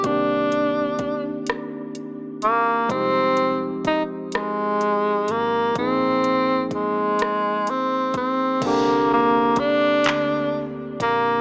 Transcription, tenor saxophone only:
\new Staff \with { instrumentName = "Tenor saxophone" } { \time 6/8 \key c \minor \tempo 4. = 42 d'4. r4 bes8 | c'4 ees'8 aes4 bes8 | c'4 aes4 c'8 c'8 | bes8 bes8 d'4 r8 bes8 | }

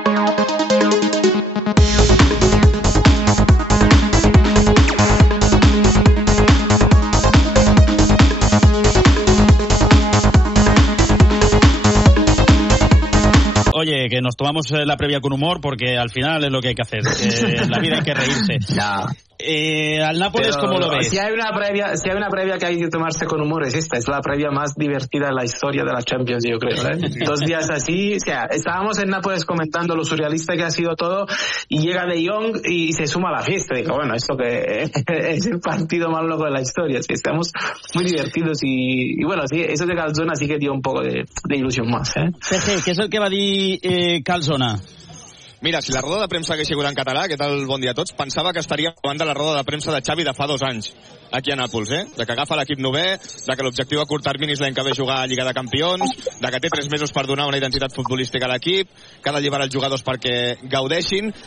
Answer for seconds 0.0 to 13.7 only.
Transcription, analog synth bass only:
\new Staff \with { instrumentName = "Analog synth bass" } { \clef bass \time 4/4 \tempo 4 = 140 r1 | r8 gis,,16 gis,,16 r8 gis,,16 gis,,16 r8 fis,,16 gis,,16 r8 gis,16 gis,,16 | r8 gis,,16 gis,,16 r8 gis,,16 gis,,16 r8 fis,,16 gis,,16 r8 gis,16 gis,,16 | r8 gis,,16 gis,,16 r8 gis,,16 gis,,16 r8 fis,,16 gis,,16 r8 gis,16 gis,,16 |
r8 gis,,16 gis,,16 r8 gis,,16 gis,,16 r8 fis,,16 gis,,16 r8 gis,,16 gis,16 | r8 gis,,16 gis,,16 r8 gis,,16 gis,,16 r8 fis,,16 gis,,16 r8 gis,16 gis,,16 | r8 gis,,16 gis,,16 r8 gis,,16 gis,,16 r8 fis,,16 gis,,16 r8 gis,16 gis,,16 | r8 gis,,16 gis,,16 r8 gis,,16 gis,,16 r8 fis,,16 gis,,16 r8 gis,16 gis,,16 | }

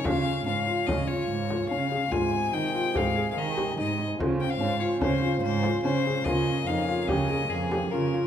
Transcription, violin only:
\new Staff \with { instrumentName = "Violin" } { \time 5/4 \key des \lydian \tempo 4 = 145 f''4 f''4 ees''8 des''4. f''4 | aes''4 g''4 \tuplet 3/2 { f''4~ f''16 f''16 } ees''4 ees''8. r16 | r8 g''16 f''8. des''8 c''4 c''4 c''4 | ees''4 \tuplet 3/2 { f''4~ f''16 f''16 } ees''4 aes'4 bes'4 | }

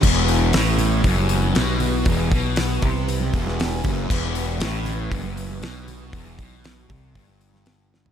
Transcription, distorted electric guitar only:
\new Staff \with { instrumentName = "Distorted electric guitar" } { \clef bass \time 4/4 \key e \minor \tempo 4 = 118 e,4 a,4 fis,4 b,4 | e,8 b,4 c4 e,4 fis,8 | e,4 a,4 fis,4 b,4 | e,8 b,4 c8 g,2 | }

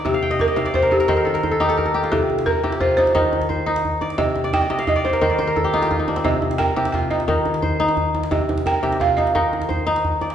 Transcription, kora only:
<<
  \new Staff \with { instrumentName = "Kora" } { \time 12/8 \key c \dorian \tempo 4. = 116 << { r16 f''16 g''16 ees''16 d''16 ees''16 f''16 d''16 c''16 bes'16 a'16 bes'16 c''16 bes'16 a'16 bes'16 c''16 a'16 g'16 a'16 bes'16 a'16 g'16 f'16~ | f'16 r1 r4. r16 | r8. d''16 ees''16 d''16 ees''16 f''16 ees''16 d''16 c''16 bes'16 c''16 d''16 c''16 bes'16 a'16 g'16 f'16 g'16 f'16 ees'16 d'16 c'16~ | c'16 r1 r4. r16 |
r1. | } \\ { d''8 r1 r4. | r4 bes'8 g'8 f'8 ees'8 ees'4 c''4. d''8~ | d''8 r1 r4. | r4 bes'8 g'8 f'8 ees'8 ees'4 c''4. r8 |
r4 bes'8 g'8 f'8 ees'8 ees'4 c''4. d''8 | } >> }
  \new Staff \with { instrumentName = "Kora" } { \clef bass \time 12/8 \key c \dorian c4 r8 c4 r8 ees4 r8 ees'4 r8 | c4 r8 c4 r8 ees4 r8 ees'4 r8 | c4 r8 c4 r8 ees4 r8 ees'4 r8 | c4 r8 c4 r8 ees4 r8 ees'4 r8 |
c4 r8 c4 r8 ees4 r8 ees'4 r8 | }
>>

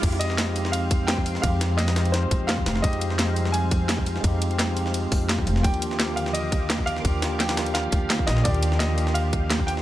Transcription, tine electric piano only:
\new Staff \with { instrumentName = "Tine electric piano" } { \time 4/4 \key f \dorian \tempo 4 = 171 <aes c' ees' g'>4. <aes c' ees' g'>2~ <aes c' ees' g'>8 | <aes c' ees' g'>4. <aes c' ees' g'>2~ <aes c' ees' g'>8 | <aes c' ees' g'>4. <g aes c' ees'>2~ <g aes c' ees'>8 | <aes c' ees' g'>4. <aes c' ees' g'>2~ <aes c' ees' g'>8 |
<bes d' f' g'>4. <d bes f' g'>2~ <d bes f' g'>8 | <bes d' f' g'>4. <bes d' f' g'>2~ <bes d' f' g'>8 | <bes d' f' g'>4. <bes d' f' g'>2~ <bes d' f' g'>8 | }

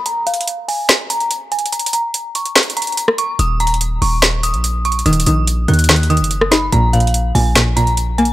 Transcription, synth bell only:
\new Staff \with { instrumentName = "Synth bell" } { \time 4/4 \key ees \minor \tempo 4 = 144 bes''8 f''4 aes''4 bes''4 aes''8 | bes''8 bes''4 des'''8 r8 bes''4 des'''8 | ees'''8 bes''4 des'''4 ees'''4 des'''8 | ees'''8 ees'''4 ges'''4 ees'''4 ces'''8 |
bes''8 f''4 aes''4 bes''4 aes''8 | }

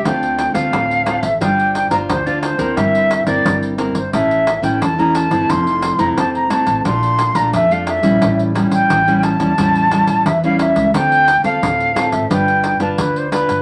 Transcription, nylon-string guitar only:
\new Staff \with { instrumentName = "Nylon-string guitar" } { \time 4/4 \key d \minor \tempo 4 = 88 << { <a c' f'>8. <a c' f'>8. <a c' f'>16 r16 <d' f' c''>8. <d' f' c''>8 <d' f' c''>8 <c' e' bes'>16~ | <c' e' bes'>8. <c' e' bes'>8. <c' e' bes'>16 r16 <a cis' e'>8 r16 <a cis' e'>8 <a cis' e'>8 <a c' e'>16~ | <a c' e'>8. <a c' e'>8. <a c' e'>8 <a d' f'>8. <a d' f'>8 <a d' f'>8 <g cis' e'>16~ | <g cis' e'>8 <g cis' e'>8. <g cis' e'>8 <g cis' e'>16 <g cis' e'>8 <g cis' e'>8 r16 <g cis' e'>8. |
<c' f' a'>8 r16 <c' f' a'>8. <c' f' a'>8 <d' f' b'>8. <d' f' b'>8. <d' f' b'>8 | } \\ { d4 a,4 g4 d4 | g4 g4 a,4 e4 | f4 c4 bes,4 f4 | a,4 e4 a,4 e4 |
d4 a,4 g4 d4 | } >> }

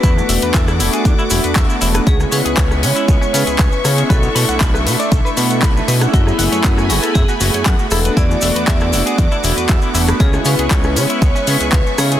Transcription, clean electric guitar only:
\new Staff \with { instrumentName = "Clean electric guitar" } { \time 4/4 \key e \mixolydian \tempo 4 = 118 e'16 e16 e''16 b'16 e''16 e'16 e'16 gis'16 d'16 e'16 e'16 b'16 e''16 e'16 e'16 b'16 | cis'16 cis16 cis''16 gis'16 cis''16 cis'16 cis'16 e'16 b16 cis'16 cis'16 gis'16 cis''16 cis'16 cis'16 gis'16 | b'16 b16 b''16 fis''16 b''16 b'16 b'16 d''16 a'16 b'16 b'16 fis''16 b''16 b'16 b'16 fis''16 | fis'16 fis16 fis''16 cis''16 fis''16 fis'16 fis'16 a'16 e'16 fis'16 fis'16 cis''16 fis''16 fis'16 e'16 b'16 |
e'16 e16 e''16 b'16 e''16 e'16 e'16 gis'16 d'16 e'16 e'16 b'16 e''16 e'16 e'16 b'16 | cis'16 cis16 cis''16 gis'16 cis''16 cis'16 cis'16 e'16 b16 cis'16 cis'16 gis'16 cis''16 cis'16 cis'16 gis'16 | }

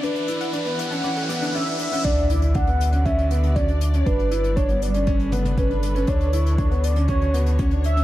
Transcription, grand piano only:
\new Staff \with { instrumentName = "Grand piano" } { \time 4/4 \key d \major \tempo 4 = 119 d'8 e'8 d'16 b8 cis'16 cis'8 b8 cis'16 d'8 cis'16 | d'8 e'8 d'16 b8 cis'16 cis'8 b8 cis'16 d'8 cis'16 | d'8 e'8 d'16 b8 cis'16 cis'8 b8 cis'16 d'8 cis'16 | d'8 e'8 d'16 b8 cis'16 cis'8 b8 cis'16 d'8 cis'16 | }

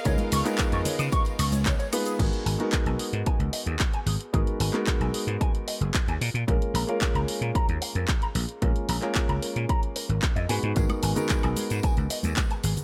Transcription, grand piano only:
\new Staff \with { instrumentName = "Grand piano" } { \time 4/4 \key gis \dorian \tempo 4 = 112 <gis b dis' eis' ais'>8. <gis b dis' eis' ais'>2~ <gis b dis' eis' ais'>8. <gis b dis' eis' b'>8 | <gis dis' ais'>8. <gis b dis' fis' ais'>2.~ <gis b dis' fis' ais'>16 | <gis b dis' fis' ais'>8. <gis b dis' fis' ais'>2~ <gis b dis' fis' ais'>8. r8 | <gis ais cis' eis' ais'>8. <gis ais cis' eis' ais'>2.~ <gis ais cis' eis' ais'>16 |
<gis ais cis' eis' ais'>8. <gis ais cis' eis' ais'>2~ <gis ais cis' eis' ais'>8. <gis b dis' fis' b'>8 | <gis b dis' fis' ais'>8. <gis b dis' fis' ais'>2.~ <gis b dis' fis' ais'>16 | }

